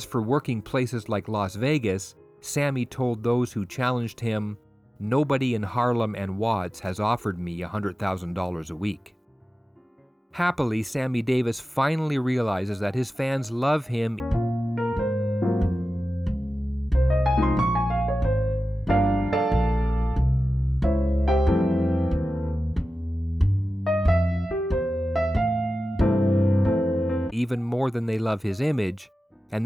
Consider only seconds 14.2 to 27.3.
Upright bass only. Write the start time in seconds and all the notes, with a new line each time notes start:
Already playing: D#2
14.31 A#2
14.97 G#2
15.61 F2
16.27 C#2
16.92 C2
17.57 A#1
18.22 G#1
18.87 G1
19.31 muted upright bass stroke
19.52 A#1
20.16 C2
20.82 C#2
21.47 F2
22.11 D#2
22.76 E2
23.41 G2
24.05 F2
24.50 muted upright bass stroke
24.70 E2
25.35 A2
25.99 G2
26.65 F2